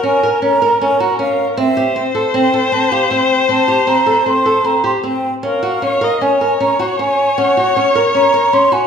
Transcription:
Already playing: A#4
0.03 C#4 G#5
0.23 A#4
0.42 C#4 A#5
0.62 A#4
0.81 C#4 G#5
1.00 F#4 A#5
1.19 C#4 F5
1.57 C4 C5 E5
1.77 G4
1.96 C4
2.15 A4
2.34 C4 G5
2.54 A4
2.72 C4 A5
2.92 G4 F5
3.11 C4 G5
3.49 C4 A5
3.68 G4
3.87 C4 A#5
4.06 A4
4.26 C4 C6
4.46 A4
4.64 C4 A#5
4.84 G4 C6
5.03 C4 G5
5.43 C#4 A#4 F5
5.63 F#4
5.82 C#4 C#5
6.01 A#4 D#5
6.21 C#4 C#5 G#5
6.41 A#4
6.60 C#4 A#5
6.79 F#4 F#5
6.99 C#4 G#5
7.38 C#4 F#5
7.57 F#4
7.76 C#4
7.95 A#4
8.15 C#4 A#5
8.34 A#4
8.53 C#4 C6
8.72 F#4 G#5

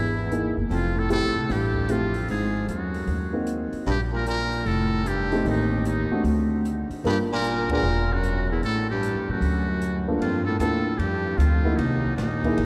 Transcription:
Already playing: G#1 E2 E4
0.31 A#3 D#4 E4 G#4, closed hi-hat
0.57 F#1
0.70 F1 F2 F4, open hi-hat
0.96 A2 A4
1.10 A2 A3 C4 E4 G4 A4, closed hi-hat
1.24 A1
1.36 C2
1.49 A1 G2 G4, snare, open hi-hat
1.75 kick
1.89 F2 A3 C4 E4 F4 G4, closed hi-hat
2.14 open hi-hat
2.28 G#1 G#2 G#4, open hi-hat
2.68 D#2 F#2 F#4, closed hi-hat
2.94 open hi-hat
3.07 D#2, open hi-hat
3.33 A#3 C4 D#4 F#4
3.47 closed hi-hat
3.72 muted upright bass stroke, open hi-hat
3.86 A#1 G2, open hi-hat
3.90 G4
4.12 A#2 A#4
4.26 A#2 A#4, closed hi-hat
4.52 open hi-hat
4.65 F1 A2 A4, open hi-hat
5.05 G2 G4, closed hi-hat
5.32 A3 C4 D#4 G4, open hi-hat
5.45 A1 D#2, open hi-hat
5.49 D#4
5.84 D#2 D#4, closed hi-hat
6.10 A3 C4 D4 F#4, muted upright bass stroke
6.24 D2, open hi-hat
6.65 closed hi-hat
6.90 muted upright bass stroke, open hi-hat
7.04 G1 G2 A#3 D4 F4 A#4, open hi-hat
7.08 G4
7.32 A#2 A#4
7.44 closed hi-hat
7.69 A#2 B3 D4 F#4 G#4 A#4, kick, ride
7.83 E1
8.12 F#2 F#4
8.23 closed hi-hat
8.52 E2 E4
8.62 A1 A2 A4, open hi-hat
8.91 G2 G4
9.03 closed hi-hat
9.15 D#2
9.29 F#2 A2 F#4
9.41 D2, open hi-hat
9.82 closed hi-hat
10.08 G2 A#3 D4 F4 A4
10.20 F2 G2 F4, ride
10.45 A2 A4
10.59 D#2 A2 A#3 D4 F4 A4, hi-hat pedal, ride
10.99 F2 G2 G4, ride
11.37 D2 F2 F4, hi-hat pedal, ride
11.64 A#3 D#4 E4 F#4
11.77 C2 D#2 D#4, ride
12.16 A#1 D#2 D#4, snare, hi-hat pedal, ride
12.44 A#3 D#4 E4 G#4, kick, ride
12.57 G#1, ride

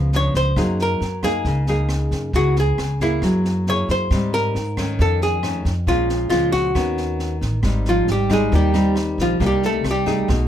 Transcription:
Already playing: C#2 C#3
0.13 F3 B3 D4 C#5, snare
0.34 C#2 C5, kick, snare
0.56 F#2 F#3 A#3 D#4 G#4, kick, cross-stick, snare
0.79 A#4, snare
1.00 F#2, snare
1.23 A#3 D#4 G#4, kick, cross-stick, snare
1.45 C#2 C#3, kick, snare
1.66 A#3 D#4 G#4, snare
1.89 cross-stick, snare
2.11 F#2, kick, snare
2.33 C#2 C#3 B3 E4 F#4 G#4, kick, snare
2.56 G#4, snare
2.78 C#2, cross-stick, snare
3.00 A#3 E4 G#4, kick, snare
3.22 F#2 F#3, kick, cross-stick, snare
3.45 snare
3.66 A#3 E4 G#4 C#5, snare
3.88 F#2 C5, kick, snare
4.10 G#2 G3 C4 D#4, kick, cross-stick, snare
4.33 A#4, snare
4.55 G#2, snare
4.77 D#3 A3 C#4, kick, cross-stick, snare
4.99 F2 A4, kick, snare
5.21 G#4, snare
5.43 D#3 A3 C#4, cross-stick, snare
5.65 F2, kick, snare
5.87 A#1 A#2 F3 G#3 C#4 F4, kick, snare
6.09 snare
6.30 C#2 F3 G#3 C#4 F4, cross-stick, snare
6.52 F#4, kick, snare
6.75 D#2 D#3 B3 C#4, kick, cross-stick, snare
6.97 snare
7.19 snare
7.41 A1, kick, snare
7.63 G#1 G#2 G3 C4 D#4, kick, cross-stick, snare
7.85 F4, snare
7.90 F3
8.07 G#1, snare
8.12 G3 G4
8.30 G3 G#3 C4 D#4 G#4, kick, cross-stick, snare
8.52 D#2 D#3 G3 G4, kick, snare
8.74 G3 C4 D#4, snare
8.96 cross-stick, snare
9.18 A#1 F3 F4, kick, snare
9.40 C2 C3 G3 A#3 D#4, kick, snare
9.46 G3 G4
9.62 A4, snare
9.67 A3
9.84 C2, cross-stick, snare
9.91 G3 G4
10.06 A3 D#4 G#4, kick, snare
10.28 B1 B2, kick, cross-stick, snare

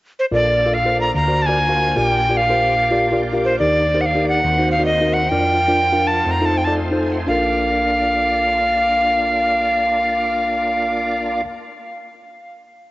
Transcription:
0.19 C5
0.31 A#1 A#2 A#3 D4 F4 A4 A#4 D5
0.66 F4 A4 A#4 F5
0.74 F5
0.85 F4 A4 A#4 C5
1.01 A#5
1.15 D2 D3 F#4 C5 A#5
1.28 F#4 A#4 C5 D5
1.42 G#5 A5
1.48 F#4 A#4 C5 D5
1.69 F#4 A#4 C5 F5
1.96 A#1 A#2 F4 G4 A#4 D5 G5
2.29 F4 G4 A#4 D5
2.37 F5
2.50 F4 G4 A#4 C5
2.91 F4 G4 A#4 D5
3.12 F4 G4 A#4 D5
3.33 F4 G4 A#4 F5
3.45 C5
3.59 D#2 D#3 D#4 G4 A#4 D5
3.94 D#4 G4 A#4 C5
4.01 F#5
4.06 F5
4.15 D#4 G4 A#4 D5
4.29 F#5
4.43 D#2 D#3 C4 F#4 C5
4.58 D#4 F#4 A#4 C5
4.71 F5
4.79 D#4 F#4 A#4 D5
4.86 D#5
5.01 D#4 F#4 A#4 D#5
5.13 F#5
5.29 F2 F3 D4 F4 A#4 D5 G5
5.68 D4 F4 A#4 D5
5.92 D4 F4 A#4 F5
6.07 A5
6.24 F2 A3 C4 D#4 C5
6.31 A#5
6.41 D#4 F4 A4 C5
6.45 A5
6.57 G5
6.64 D#4 F4 A4 D5 A5
6.91 D#4 F4 A4 C5
7.27 A#1 A#3 D4 F4 A4 A#4 D5 F5

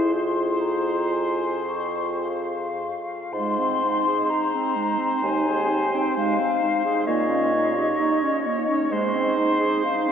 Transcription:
Already playing: F2 E4 G#4 C5
0.13 F4 G#4 C5 C6
0.61 A#5
1.13 G#5
1.67 C#6
2.23 F5
3.33 G#2 G#3 D#4 C5 C6
3.60 C4
3.84 D#4
4.07 G#4
4.30 D#4 A#5
4.55 C4
4.76 G#3
4.99 C4
5.23 D#2 D#4 G#5
5.47 G#4
5.70 D#4
5.95 C4 G5
6.17 G#3 F5
6.40 C4
6.63 D#4
6.85 G#4
7.07 A#2 A#3 C#5 D#5
7.30 C#4
7.53 D#4
7.76 G4
7.99 D#4
8.23 C#4
8.46 A#3
8.68 C#4
8.91 G#2 G#3 D#4 C5
9.15 C4
9.37 D#4
9.60 G#4
9.84 D#4 F5
10.08 C4

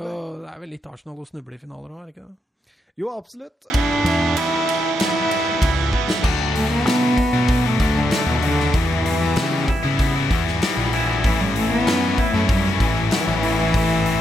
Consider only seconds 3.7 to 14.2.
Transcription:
Already playing: G3 B3 E4
3.74 E2 E3 G3 B3 D4 E4, kick, ride
4.04 E2 E3 G3 B3, ride
4.08 E4
4.22 G3 B3 E4
4.36 E3 G3 B3 E4, ride
4.53 G3 B3 E4
4.68 E3 G3 B3 E4, ride
4.98 B3 E4, snare, ride
5.15 G3 B3 E4
5.30 E3 G3 B3 E4, ride
5.45 G3 B3 E4
5.61 C#2 E3 G3 B3 E4, kick, ride
5.92 E3 G3 B3 E4, kick
6.08 G3 B3 E4, snare
6.23 D2 D3 F#3 A3 D4, kick, crash
6.55 D3 A3, open hi-hat
6.72 B3
6.86 B2 D3 F#3 A3 D4, snare, open hi-hat
7.01 F#3 A3 D4
7.17 F#4, muted distorted electric guitar stroke, kick, open hi-hat
7.33 B2 F#3 A3 D4
7.48 D4, kick, open hi-hat
7.64 F#3 A3 D4
7.80 D2 D3 F#3 A3 D4, kick, open hi-hat
7.97 D3
8.11 D3 F#3 A3 D4, snare, open hi-hat
8.26 D#2 B2 F#3 A3 D4
8.42 D3 F#3 A3 D4 F#4, open hi-hat
8.59 F#3 A3 D4, snare
8.74 E2 E3 G3 B3 E4, kick, open hi-hat
9.06 E3, open hi-hat
9.36 C#3 E3 G3 B3 E4, snare, open hi-hat
9.52 G3 B3 E4
9.68 E4, muted distorted electric guitar stroke, kick, open hi-hat
9.83 C#3 G3 B3 E4
9.99 B3, kick, open hi-hat
10.15 G3 B3 E4
10.30 E2 E3 G3 B3 E4, kick, open hi-hat
10.47 snare
10.61 E3 G3 B3 E4, snare, open hi-hat
10.77 A#1 G3 B3 E4
10.93 E3 G3 B3 E4, open hi-hat
11.08 G3 B3 E4
11.24 A1 A2 E3 A3 C#4 E4, kick, open hi-hat
11.40 G3
11.56 E3 A3, open hi-hat
11.71 B3
11.86 F#2 A2 E3 A3 B3 C#4 E4, snare, open hi-hat
12.02 A3 C#4 E4
12.18 E4, muted distorted electric guitar stroke, kick, open hi-hat
12.34 F#2 A3 C#4 E4
12.49 G3 C#4, kick, open hi-hat
12.65 A3 C#4 E4
12.80 A1 E3 A3 C#4 E4, kick, open hi-hat
13.11 A2 E3 A3 B3 C#4 E4, snare, open hi-hat
13.27 A1 A3 C#4 E4
13.43 E3 A3 C#4 E4, open hi-hat
13.59 A3 C#4 E4
13.74 A1 A2 E3 A3 C#4 E4, kick, open hi-hat
14.05 E3, open hi-hat

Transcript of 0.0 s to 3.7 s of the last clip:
jo, det er vel litt Arsenal å snuble i finaler òg, er det ikke det? Jo, absolutt.